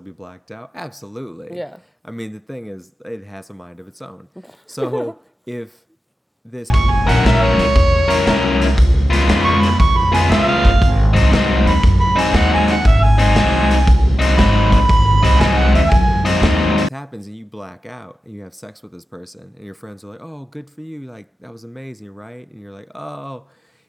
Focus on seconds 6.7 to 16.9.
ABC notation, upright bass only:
X:1
M:4/4
L:1/8
Q:"Swing" 1/4=118
K:Abdor
V:1 name="Upright bass" clef=bass
G,,, B,,, B,,, D,, _F,,2 =C,,2 | D,,2 F,,2 F,,2 D,, G,,, | A,,, =C,, C,, E,, G,,2 E,,2 | A,,,2 =C,,2 C,,2 A,,, C,, |
A,,, =C,, C,, E,, G,,2 E,,2 |]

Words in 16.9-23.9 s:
happens and you black out and you have sex with this person and your friends are like, oh, good for you, like that was amazing, right? And you're like, oh.